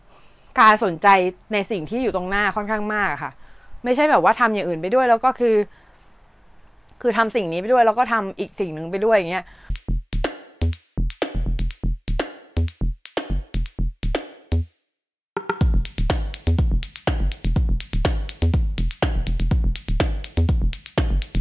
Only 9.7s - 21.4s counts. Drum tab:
HH |x--xx--xx--xx--x|x--xx--xx--xx--x|x--xx--x--------|x-xxx-xxx-xxx-xx|
SD |----o-------o---|----o-------o---|----o---------rr|----o-------o---|
BD |----------------|----------------|----------------|o---o---o---o---|

HH |x-xxx-xxx-xxx-xx|x-xxx-xxx-xxx-xx|
SD |----o-------o---|----o-------o---|
BD |o---o---o---o---|o---o---o---o---|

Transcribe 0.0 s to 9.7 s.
การสนใจในสิ่งที่อยู่ตรงหน้าค่อนข้างมากค่ะไม่ใช่แบบว่าทำอย่างอื่นไปด้วยแล้วก็คือคือทำสิ่งนี้ไปด้วยแล้วก็ทำอีกสิ่งหนึ่งไปด้วยอย่างเงี้ย